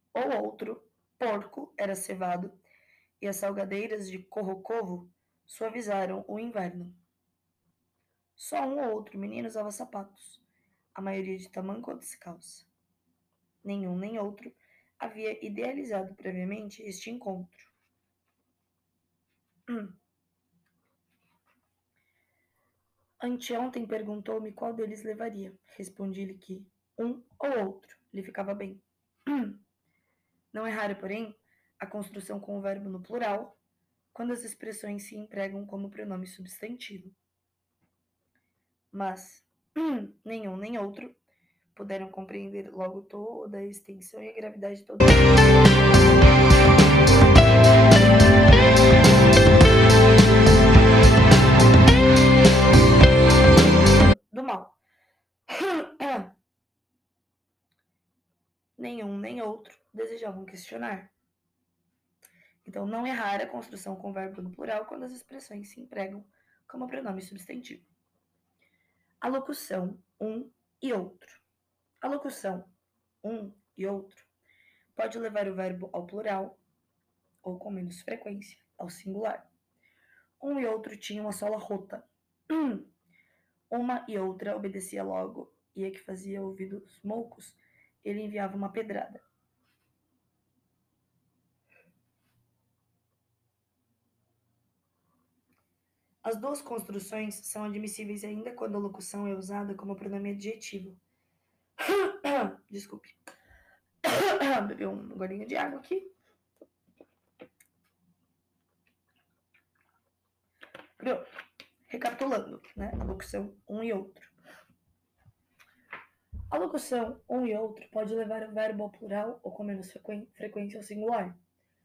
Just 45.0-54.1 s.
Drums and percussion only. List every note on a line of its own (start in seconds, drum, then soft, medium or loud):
45.08 kick loud
45.08 floor tom loud
45.08 tambourine medium
45.37 tambourine medium
45.65 snare loud
45.65 tambourine medium
45.94 floor tom medium
45.94 tambourine medium
46.22 kick medium
46.22 floor tom medium
46.50 kick medium
46.50 tambourine medium
46.65 floor tom medium
46.78 snare loud
46.78 tambourine medium
47.07 tambourine medium
47.21 floor tom medium
47.35 kick loud
47.35 floor tom loud
47.35 tambourine medium
47.64 tambourine medium
47.91 snare loud
47.91 tambourine medium
48.20 floor tom medium
48.20 tambourine medium
48.48 kick loud
48.48 floor tom medium
48.76 tambourine medium
48.90 floor tom medium
49.04 snare medium
49.04 tambourine loud
49.33 tambourine medium
49.47 floor tom medium
49.61 kick medium
49.61 floor tom loud
49.61 tambourine medium
49.90 tambourine medium
50.18 snare loud
50.18 tambourine medium
50.46 floor tom medium
50.46 tambourine medium
50.75 kick medium
50.75 floor tom medium
51.03 kick medium
51.03 tambourine medium
51.17 floor tom medium
51.31 snare loud
51.31 tambourine medium
51.60 tambourine medium
51.74 floor tom medium
51.88 kick loud
51.88 floor tom loud
51.88 tambourine medium
52.16 tambourine medium
52.45 snare loud
52.45 tambourine medium
52.73 floor tom medium
52.73 tambourine medium
53.01 kick loud
53.01 floor tom medium
53.30 tambourine medium
53.44 floor tom medium
53.57 snare loud
53.57 tambourine medium
53.86 tambourine medium
54.00 floor tom medium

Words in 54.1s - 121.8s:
do mal. nenhum nem outro desejavam questionar. Então, não é rara a construção com o verbo no plural quando as expressões se empregam como pronome substantivo. A locução um e outro. A locução um e outro pode levar o verbo ao plural ou com menos frequência ao singular. Um e outro tinham uma sola rota. Uma e outra obedecia logo, e a que fazia ouvidos moucos, ele enviava uma pedrada. As duas construções são admissíveis ainda quando a locução é usada como pronome adjetivo. Desculpe. Beber um golinho de água aqui. Pronto. Recapitulando, né? A locução um e outro. A locução um e outro pode levar o verbo ao plural ou com menos frequência ao singular.